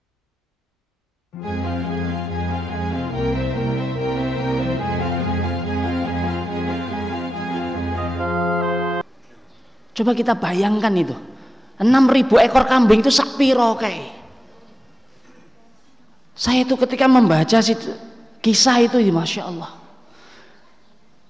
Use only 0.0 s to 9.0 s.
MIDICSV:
0, 0, Header, 1, 10, 480
1, 0, Start_track
1, 0, Key_signature, -4, "minor"
1, 0, Tempo, 431034
1, 1598, Time_signature, 4, 2, 24, 8
1, 2556, Tempo, 418994
1, 7836, Tempo, 428878
1, 10196, End_track
2, 0, Start_track
2, 0, Title_t, "Flute"
2, 0, Program_c, 0, 73
2, 9281, Note_on_c, 0, 84, 44
2, 10196, Note_off_c, 0, 84, 0
2, 10196, End_track
3, 0, Start_track
3, 0, Title_t, "Violin section"
3, 0, Program_c, 1, 48
3, 1606, Note_on_c, 1, 80, 30
3, 1826, Note_off_c, 1, 80, 0
3, 1838, Note_on_c, 1, 77, 28
3, 2079, Note_off_c, 1, 77, 0
3, 2087, Note_on_c, 1, 80, 29
3, 2323, Note_off_c, 1, 80, 0
3, 2327, Note_on_c, 1, 77, 29
3, 2560, Note_off_c, 1, 77, 0
3, 2565, Note_on_c, 1, 80, 28
3, 2786, Note_off_c, 1, 80, 0
3, 2804, Note_on_c, 1, 77, 31
3, 3040, Note_on_c, 1, 80, 33
3, 3042, Note_off_c, 1, 77, 0
3, 3283, Note_off_c, 1, 80, 0
3, 3290, Note_on_c, 1, 77, 32
3, 3523, Note_on_c, 1, 79, 37
3, 3530, Note_off_c, 1, 77, 0
3, 3750, Note_off_c, 1, 79, 0
3, 3777, Note_on_c, 1, 76, 33
3, 4007, Note_on_c, 1, 79, 35
3, 4014, Note_off_c, 1, 76, 0
3, 4249, Note_off_c, 1, 79, 0
3, 4254, Note_on_c, 1, 76, 36
3, 4491, Note_off_c, 1, 76, 0
3, 4494, Note_on_c, 1, 79, 40
3, 4713, Note_off_c, 1, 79, 0
3, 4726, Note_on_c, 1, 76, 40
3, 4965, Note_off_c, 1, 76, 0
3, 4967, Note_on_c, 1, 79, 43
3, 5205, Note_off_c, 1, 79, 0
3, 5209, Note_on_c, 1, 76, 38
3, 5445, Note_off_c, 1, 76, 0
3, 5447, Note_on_c, 1, 80, 41
3, 5666, Note_off_c, 1, 80, 0
3, 5689, Note_on_c, 1, 77, 38
3, 5922, Note_off_c, 1, 77, 0
3, 5946, Note_on_c, 1, 80, 43
3, 6167, Note_on_c, 1, 77, 42
3, 6169, Note_off_c, 1, 80, 0
3, 6399, Note_off_c, 1, 77, 0
3, 6409, Note_on_c, 1, 80, 40
3, 6625, Note_off_c, 1, 80, 0
3, 6655, Note_on_c, 1, 77, 38
3, 6878, Note_on_c, 1, 80, 43
3, 6884, Note_off_c, 1, 77, 0
3, 7115, Note_off_c, 1, 80, 0
3, 7118, Note_on_c, 1, 77, 37
3, 7354, Note_on_c, 1, 80, 39
3, 7356, Note_off_c, 1, 77, 0
3, 7578, Note_off_c, 1, 80, 0
3, 7599, Note_on_c, 1, 77, 36
3, 7839, Note_off_c, 1, 77, 0
3, 7842, Note_on_c, 1, 80, 39
3, 8072, Note_on_c, 1, 77, 37
3, 8076, Note_off_c, 1, 80, 0
3, 8310, Note_off_c, 1, 77, 0
3, 8315, Note_on_c, 1, 80, 32
3, 8533, Note_off_c, 1, 80, 0
3, 8547, Note_on_c, 1, 77, 33
3, 8778, Note_on_c, 1, 80, 30
3, 8787, Note_off_c, 1, 77, 0
3, 9028, Note_off_c, 1, 80, 0
3, 9031, Note_on_c, 1, 77, 27
3, 9276, Note_off_c, 1, 77, 0
3, 10196, End_track
4, 0, Start_track
4, 0, Title_t, "Oboe"
4, 0, Program_c, 2, 68
4, 9034, Note_on_c, 2, 75, 39
4, 9144, Note_off_c, 2, 75, 0
4, 9279, Note_on_c, 2, 77, 50
4, 9753, Note_on_c, 2, 72, 53
4, 9770, Note_off_c, 2, 77, 0
4, 10196, Note_off_c, 2, 72, 0
4, 10196, End_track
5, 0, Start_track
5, 0, Title_t, "Clarinet"
5, 0, Program_c, 3, 71
5, 9285, Note_on_c, 3, 68, 40
5, 10196, Note_off_c, 3, 68, 0
5, 10196, End_track
6, 0, Start_track
6, 0, Title_t, "Violin section"
6, 0, Program_c, 4, 48
6, 1600, Note_on_c, 4, 68, 31
6, 1823, Note_off_c, 4, 68, 0
6, 1837, Note_on_c, 4, 65, 27
6, 2079, Note_off_c, 4, 65, 0
6, 2080, Note_on_c, 4, 68, 29
6, 2318, Note_on_c, 4, 65, 29
6, 2319, Note_off_c, 4, 68, 0
6, 2554, Note_on_c, 4, 68, 31
6, 2556, Note_off_c, 4, 65, 0
6, 2780, Note_off_c, 4, 68, 0
6, 2803, Note_on_c, 4, 65, 31
6, 3042, Note_off_c, 4, 65, 0
6, 3044, Note_on_c, 4, 68, 31
6, 3279, Note_on_c, 4, 65, 33
6, 3285, Note_off_c, 4, 68, 0
6, 3523, Note_on_c, 4, 70, 35
6, 3524, Note_off_c, 4, 65, 0
6, 3749, Note_off_c, 4, 70, 0
6, 3759, Note_on_c, 4, 72, 33
6, 4005, Note_off_c, 4, 72, 0
6, 4005, Note_on_c, 4, 70, 34
6, 4246, Note_on_c, 4, 72, 35
6, 4248, Note_off_c, 4, 70, 0
6, 4488, Note_off_c, 4, 72, 0
6, 4489, Note_on_c, 4, 70, 39
6, 4710, Note_off_c, 4, 70, 0
6, 4721, Note_on_c, 4, 72, 39
6, 4962, Note_off_c, 4, 72, 0
6, 4965, Note_on_c, 4, 70, 42
6, 5198, Note_on_c, 4, 72, 40
6, 5204, Note_off_c, 4, 70, 0
6, 5437, Note_on_c, 4, 68, 45
6, 5439, Note_off_c, 4, 72, 0
6, 5661, Note_off_c, 4, 68, 0
6, 5675, Note_on_c, 4, 65, 40
6, 5915, Note_off_c, 4, 65, 0
6, 5918, Note_on_c, 4, 68, 40
6, 6152, Note_on_c, 4, 65, 41
6, 6155, Note_off_c, 4, 68, 0
6, 6387, Note_on_c, 4, 68, 44
6, 6392, Note_off_c, 4, 65, 0
6, 6613, Note_off_c, 4, 68, 0
6, 6631, Note_on_c, 4, 65, 40
6, 6870, Note_on_c, 4, 68, 40
6, 6872, Note_off_c, 4, 65, 0
6, 7110, Note_on_c, 4, 65, 35
6, 7111, Note_off_c, 4, 68, 0
6, 7346, Note_on_c, 4, 68, 42
6, 7352, Note_off_c, 4, 65, 0
6, 7574, Note_off_c, 4, 68, 0
6, 7581, Note_on_c, 4, 65, 37
6, 7830, Note_off_c, 4, 65, 0
6, 7832, Note_on_c, 4, 68, 31
6, 8071, Note_off_c, 4, 68, 0
6, 8071, Note_on_c, 4, 65, 34
6, 8309, Note_off_c, 4, 65, 0
6, 8314, Note_on_c, 4, 68, 37
6, 8532, Note_off_c, 4, 68, 0
6, 8547, Note_on_c, 4, 65, 31
6, 8787, Note_off_c, 4, 65, 0
6, 8789, Note_on_c, 4, 68, 29
6, 9032, Note_on_c, 4, 65, 26
6, 9033, Note_off_c, 4, 68, 0
6, 9277, Note_off_c, 4, 65, 0
6, 10196, End_track
7, 0, Start_track
7, 0, Title_t, "Harp"
7, 0, Program_c, 5, 46
7, 1476, Note_on_c, 5, 53, 26
7, 1498, Note_on_c, 5, 60, 25
7, 1520, Note_on_c, 5, 65, 26
7, 1549, Note_on_c, 5, 68, 24
7, 3320, Note_on_c, 5, 48, 33
7, 3362, Note_off_c, 5, 60, 0
7, 3375, Note_on_c, 5, 60, 30
7, 3425, Note_on_c, 5, 64, 32
7, 3479, Note_on_c, 5, 70, 29
7, 3494, Note_off_c, 5, 65, 0
7, 3520, Note_off_c, 5, 68, 0
7, 3545, Note_off_c, 5, 53, 0
7, 5233, Note_on_c, 5, 53, 43
7, 5271, Note_off_c, 5, 60, 0
7, 5285, Note_on_c, 5, 60, 33
7, 5336, Note_on_c, 5, 65, 37
7, 5358, Note_off_c, 5, 48, 0
7, 5387, Note_on_c, 5, 68, 32
7, 5411, Note_off_c, 5, 64, 0
7, 5438, Note_off_c, 5, 70, 0
7, 9057, Note_off_c, 5, 53, 0
7, 9071, Note_on_c, 5, 53, 31
7, 9105, Note_off_c, 5, 60, 0
7, 9118, Note_on_c, 5, 60, 30
7, 9156, Note_off_c, 5, 65, 0
7, 9169, Note_on_c, 5, 65, 30
7, 9210, Note_off_c, 5, 68, 0
7, 9223, Note_on_c, 5, 68, 30
7, 10196, Note_off_c, 5, 53, 0
7, 10196, Note_off_c, 5, 60, 0
7, 10196, Note_off_c, 5, 65, 0
7, 10196, Note_off_c, 5, 68, 0
7, 10196, End_track
8, 0, Start_track
8, 0, Title_t, "Viola section"
8, 0, Program_c, 6, 48
8, 1600, Note_on_c, 6, 56, 28
8, 1823, Note_off_c, 6, 56, 0
8, 1836, Note_on_c, 6, 60, 31
8, 2078, Note_off_c, 6, 60, 0
8, 2078, Note_on_c, 6, 56, 28
8, 2318, Note_off_c, 6, 56, 0
8, 2320, Note_on_c, 6, 60, 26
8, 2557, Note_off_c, 6, 60, 0
8, 2559, Note_on_c, 6, 56, 32
8, 2783, Note_off_c, 6, 56, 0
8, 2800, Note_on_c, 6, 60, 31
8, 3039, Note_on_c, 6, 56, 34
8, 3041, Note_off_c, 6, 60, 0
8, 3282, Note_off_c, 6, 56, 0
8, 3288, Note_on_c, 6, 60, 31
8, 3525, Note_on_c, 6, 58, 39
8, 3529, Note_off_c, 6, 60, 0
8, 3751, Note_off_c, 6, 58, 0
8, 3767, Note_on_c, 6, 60, 36
8, 4002, Note_on_c, 6, 58, 32
8, 4009, Note_off_c, 6, 60, 0
8, 4244, Note_on_c, 6, 60, 33
8, 4246, Note_off_c, 6, 58, 0
8, 4486, Note_off_c, 6, 60, 0
8, 4488, Note_on_c, 6, 58, 40
8, 4710, Note_off_c, 6, 58, 0
8, 4723, Note_on_c, 6, 60, 37
8, 4962, Note_on_c, 6, 58, 40
8, 4963, Note_off_c, 6, 60, 0
8, 5200, Note_on_c, 6, 60, 43
8, 5202, Note_off_c, 6, 58, 0
8, 5440, Note_off_c, 6, 60, 0
8, 5446, Note_on_c, 6, 56, 46
8, 5666, Note_off_c, 6, 56, 0
8, 5681, Note_on_c, 6, 60, 40
8, 5917, Note_on_c, 6, 56, 43
8, 5918, Note_off_c, 6, 60, 0
8, 6154, Note_off_c, 6, 56, 0
8, 6155, Note_on_c, 6, 60, 37
8, 6393, Note_off_c, 6, 60, 0
8, 6394, Note_on_c, 6, 56, 45
8, 6616, Note_off_c, 6, 56, 0
8, 6631, Note_on_c, 6, 60, 44
8, 6868, Note_on_c, 6, 56, 41
8, 6872, Note_off_c, 6, 60, 0
8, 7110, Note_off_c, 6, 56, 0
8, 7113, Note_on_c, 6, 60, 41
8, 7349, Note_on_c, 6, 56, 40
8, 7354, Note_off_c, 6, 60, 0
8, 7576, Note_off_c, 6, 56, 0
8, 7594, Note_on_c, 6, 60, 40
8, 7836, Note_off_c, 6, 60, 0
8, 7837, Note_on_c, 6, 56, 35
8, 8074, Note_off_c, 6, 56, 0
8, 8075, Note_on_c, 6, 60, 33
8, 8311, Note_off_c, 6, 60, 0
8, 8315, Note_on_c, 6, 56, 33
8, 8533, Note_off_c, 6, 56, 0
8, 8548, Note_on_c, 6, 60, 32
8, 8784, Note_on_c, 6, 56, 31
8, 8787, Note_off_c, 6, 60, 0
8, 9031, Note_off_c, 6, 56, 0
8, 9035, Note_on_c, 6, 60, 31
8, 9278, Note_off_c, 6, 60, 0
8, 10196, End_track
9, 0, Start_track
9, 0, Title_t, "Bassoon"
9, 0, Program_c, 7, 70
9, 9278, Note_on_c, 7, 53, 47
9, 10196, Note_off_c, 7, 53, 0
9, 10196, End_track
10, 0, Start_track
10, 0, Title_t, "Cello section"
10, 0, Program_c, 8, 48
10, 1600, Note_on_c, 8, 41, 33
10, 2024, Note_off_c, 8, 41, 0
10, 2085, Note_on_c, 8, 41, 33
10, 2503, Note_off_c, 8, 41, 0
10, 2552, Note_on_c, 8, 41, 34
10, 2980, Note_off_c, 8, 41, 0
10, 3040, Note_on_c, 8, 41, 39
10, 3468, Note_off_c, 8, 41, 0
10, 3528, Note_on_c, 8, 36, 42
10, 3953, Note_off_c, 8, 36, 0
10, 4011, Note_on_c, 8, 36, 45
10, 4434, Note_off_c, 8, 36, 0
10, 4488, Note_on_c, 8, 36, 46
10, 4908, Note_off_c, 8, 36, 0
10, 4963, Note_on_c, 8, 36, 53
10, 5385, Note_off_c, 8, 36, 0
10, 5445, Note_on_c, 8, 41, 52
10, 5864, Note_off_c, 8, 41, 0
10, 5921, Note_on_c, 8, 41, 49
10, 6338, Note_off_c, 8, 41, 0
10, 6391, Note_on_c, 8, 41, 49
10, 6815, Note_off_c, 8, 41, 0
10, 6876, Note_on_c, 8, 41, 49
10, 7298, Note_off_c, 8, 41, 0
10, 7351, Note_on_c, 8, 41, 50
10, 7778, Note_off_c, 8, 41, 0
10, 7833, Note_on_c, 8, 41, 41
10, 8253, Note_off_c, 8, 41, 0
10, 8305, Note_on_c, 8, 41, 42
10, 8727, Note_off_c, 8, 41, 0
10, 8784, Note_on_c, 8, 41, 37
10, 9218, Note_off_c, 8, 41, 0
10, 10196, End_track
0, 0, End_of_file